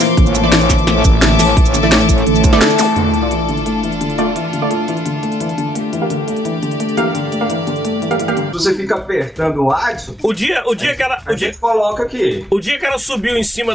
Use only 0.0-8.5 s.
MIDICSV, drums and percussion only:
0, 0, Header, 1, 2, 480
1, 0, Start_track
1, 0, Key_signature, -1, "minor"
1, 0, Tempo, 348837
1, 237, Time_signature, 4, 2, 24, 8
1, 11736, End_track
2, 0, Start_track
2, 0, Title_t, "Drums"
2, 238, Note_on_c, 9, 36, 114
2, 239, Note_on_c, 9, 42, 96
2, 360, Note_off_c, 9, 42, 0
2, 360, Note_on_c, 9, 42, 37
2, 360, Note_on_c, 9, 82, 29
2, 376, Note_off_c, 9, 36, 0
2, 479, Note_off_c, 9, 42, 0
2, 479, Note_off_c, 9, 82, 0
2, 479, Note_on_c, 9, 42, 71
2, 479, Note_on_c, 9, 82, 66
2, 616, Note_off_c, 9, 42, 0
2, 616, Note_off_c, 9, 82, 0
2, 719, Note_on_c, 9, 38, 116
2, 719, Note_on_c, 9, 42, 97
2, 839, Note_on_c, 9, 82, 30
2, 856, Note_off_c, 9, 38, 0
2, 856, Note_off_c, 9, 42, 0
2, 958, Note_on_c, 9, 36, 60
2, 959, Note_off_c, 9, 82, 0
2, 959, Note_on_c, 9, 40, 35
2, 959, Note_on_c, 9, 42, 73
2, 959, Note_on_c, 9, 82, 64
2, 1080, Note_off_c, 9, 42, 0
2, 1080, Note_on_c, 9, 42, 39
2, 1096, Note_off_c, 9, 36, 0
2, 1097, Note_off_c, 9, 40, 0
2, 1097, Note_off_c, 9, 82, 0
2, 1199, Note_off_c, 9, 42, 0
2, 1199, Note_on_c, 9, 40, 53
2, 1199, Note_on_c, 9, 42, 95
2, 1337, Note_off_c, 9, 40, 0
2, 1337, Note_off_c, 9, 42, 0
2, 1438, Note_on_c, 9, 36, 103
2, 1438, Note_on_c, 9, 42, 69
2, 1438, Note_on_c, 9, 82, 63
2, 1576, Note_off_c, 9, 36, 0
2, 1576, Note_off_c, 9, 42, 0
2, 1576, Note_off_c, 9, 82, 0
2, 1678, Note_on_c, 9, 38, 116
2, 1678, Note_on_c, 9, 42, 103
2, 1816, Note_off_c, 9, 38, 0
2, 1816, Note_off_c, 9, 42, 0
2, 1918, Note_on_c, 9, 40, 36
2, 1918, Note_on_c, 9, 46, 82
2, 1918, Note_on_c, 9, 82, 63
2, 2056, Note_off_c, 9, 40, 0
2, 2056, Note_off_c, 9, 46, 0
2, 2056, Note_off_c, 9, 82, 0
2, 2158, Note_on_c, 9, 36, 119
2, 2158, Note_on_c, 9, 42, 99
2, 2278, Note_off_c, 9, 42, 0
2, 2278, Note_on_c, 9, 42, 41
2, 2278, Note_on_c, 9, 82, 29
2, 2295, Note_off_c, 9, 36, 0
2, 2398, Note_off_c, 9, 42, 0
2, 2398, Note_off_c, 9, 82, 0
2, 2398, Note_on_c, 9, 42, 74
2, 2398, Note_on_c, 9, 82, 67
2, 2535, Note_off_c, 9, 42, 0
2, 2535, Note_off_c, 9, 82, 0
2, 2637, Note_on_c, 9, 38, 125
2, 2637, Note_on_c, 9, 42, 103
2, 2757, Note_on_c, 9, 82, 30
2, 2775, Note_off_c, 9, 38, 0
2, 2775, Note_off_c, 9, 42, 0
2, 2877, Note_off_c, 9, 82, 0
2, 2877, Note_on_c, 9, 36, 62
2, 2877, Note_on_c, 9, 42, 71
2, 2877, Note_on_c, 9, 82, 65
2, 2997, Note_off_c, 9, 42, 0
2, 2997, Note_on_c, 9, 42, 37
2, 3015, Note_off_c, 9, 36, 0
2, 3015, Note_off_c, 9, 82, 0
2, 3118, Note_off_c, 9, 42, 0
2, 3118, Note_on_c, 9, 42, 101
2, 3238, Note_on_c, 9, 82, 28
2, 3255, Note_off_c, 9, 42, 0
2, 3357, Note_off_c, 9, 82, 0
2, 3357, Note_on_c, 9, 36, 99
2, 3357, Note_on_c, 9, 42, 73
2, 3357, Note_on_c, 9, 82, 63
2, 3477, Note_off_c, 9, 42, 0
2, 3477, Note_on_c, 9, 40, 34
2, 3477, Note_on_c, 9, 42, 41
2, 3494, Note_off_c, 9, 82, 0
2, 3495, Note_off_c, 9, 36, 0
2, 3596, Note_off_c, 9, 42, 0
2, 3596, Note_on_c, 9, 38, 118
2, 3596, Note_on_c, 9, 42, 107
2, 3615, Note_off_c, 9, 40, 0
2, 3716, Note_off_c, 9, 42, 0
2, 3716, Note_on_c, 9, 42, 41
2, 3716, Note_on_c, 9, 82, 30
2, 3734, Note_off_c, 9, 38, 0
2, 3836, Note_off_c, 9, 82, 0
2, 3836, Note_on_c, 9, 38, 38
2, 3836, Note_on_c, 9, 46, 83
2, 3836, Note_on_c, 9, 82, 64
2, 3853, Note_off_c, 9, 42, 0
2, 3973, Note_off_c, 9, 38, 0
2, 3973, Note_off_c, 9, 46, 0
2, 3973, Note_off_c, 9, 82, 0
2, 4076, Note_on_c, 9, 42, 83
2, 4213, Note_off_c, 9, 42, 0
2, 4316, Note_on_c, 9, 42, 68
2, 4454, Note_off_c, 9, 42, 0
2, 4556, Note_on_c, 9, 42, 91
2, 4693, Note_off_c, 9, 42, 0
2, 4797, Note_on_c, 9, 42, 65
2, 4916, Note_off_c, 9, 42, 0
2, 4916, Note_on_c, 9, 42, 34
2, 5037, Note_off_c, 9, 42, 0
2, 5037, Note_on_c, 9, 42, 88
2, 5174, Note_off_c, 9, 42, 0
2, 5277, Note_on_c, 9, 42, 64
2, 5397, Note_off_c, 9, 42, 0
2, 5397, Note_on_c, 9, 42, 38
2, 5516, Note_off_c, 9, 42, 0
2, 5516, Note_on_c, 9, 42, 96
2, 5637, Note_off_c, 9, 42, 0
2, 5637, Note_on_c, 9, 42, 35
2, 5756, Note_off_c, 9, 42, 0
2, 5756, Note_on_c, 9, 42, 68
2, 5893, Note_off_c, 9, 42, 0
2, 5997, Note_on_c, 9, 42, 90
2, 6134, Note_off_c, 9, 42, 0
2, 6236, Note_on_c, 9, 42, 65
2, 6374, Note_off_c, 9, 42, 0
2, 6476, Note_on_c, 9, 42, 85
2, 6614, Note_off_c, 9, 42, 0
2, 6717, Note_on_c, 9, 42, 67
2, 6837, Note_off_c, 9, 42, 0
2, 6837, Note_on_c, 9, 42, 32
2, 6957, Note_off_c, 9, 42, 0
2, 6957, Note_on_c, 9, 42, 88
2, 7095, Note_off_c, 9, 42, 0
2, 7197, Note_on_c, 9, 42, 65
2, 7318, Note_off_c, 9, 42, 0
2, 7318, Note_on_c, 9, 42, 36
2, 7437, Note_off_c, 9, 42, 0
2, 7437, Note_on_c, 9, 42, 91
2, 7558, Note_off_c, 9, 42, 0
2, 7558, Note_on_c, 9, 42, 36
2, 7678, Note_off_c, 9, 42, 0
2, 7678, Note_on_c, 9, 42, 64
2, 7816, Note_off_c, 9, 42, 0
2, 7918, Note_on_c, 9, 42, 84
2, 8056, Note_off_c, 9, 42, 0
2, 8158, Note_on_c, 9, 42, 65
2, 8296, Note_off_c, 9, 42, 0
2, 8397, Note_on_c, 9, 42, 82
2, 8535, Note_off_c, 9, 42, 0
2, 8638, Note_on_c, 9, 42, 63
2, 8758, Note_off_c, 9, 42, 0
2, 8758, Note_on_c, 9, 42, 33
2, 8878, Note_off_c, 9, 42, 0
2, 8878, Note_on_c, 9, 42, 84
2, 9015, Note_off_c, 9, 42, 0
2, 9117, Note_on_c, 9, 42, 63
2, 9238, Note_off_c, 9, 42, 0
2, 9238, Note_on_c, 9, 42, 36
2, 9357, Note_off_c, 9, 42, 0
2, 9357, Note_on_c, 9, 42, 92
2, 9477, Note_off_c, 9, 42, 0
2, 9477, Note_on_c, 9, 42, 34
2, 9596, Note_off_c, 9, 42, 0
2, 9596, Note_on_c, 9, 42, 64
2, 9733, Note_off_c, 9, 42, 0
2, 9836, Note_on_c, 9, 42, 82
2, 9973, Note_off_c, 9, 42, 0
2, 10075, Note_on_c, 9, 42, 64
2, 10213, Note_off_c, 9, 42, 0
2, 10316, Note_on_c, 9, 42, 84
2, 10453, Note_off_c, 9, 42, 0
2, 10556, Note_on_c, 9, 42, 60
2, 10677, Note_off_c, 9, 42, 0
2, 10677, Note_on_c, 9, 42, 31
2, 10797, Note_off_c, 9, 42, 0
2, 10797, Note_on_c, 9, 42, 85
2, 10935, Note_off_c, 9, 42, 0
2, 11037, Note_on_c, 9, 42, 61
2, 11157, Note_off_c, 9, 42, 0
2, 11157, Note_on_c, 9, 42, 35
2, 11276, Note_off_c, 9, 42, 0
2, 11276, Note_on_c, 9, 42, 90
2, 11396, Note_off_c, 9, 42, 0
2, 11396, Note_on_c, 9, 42, 33
2, 11515, Note_off_c, 9, 42, 0
2, 11515, Note_on_c, 9, 42, 61
2, 11653, Note_off_c, 9, 42, 0
2, 11736, End_track
0, 0, End_of_file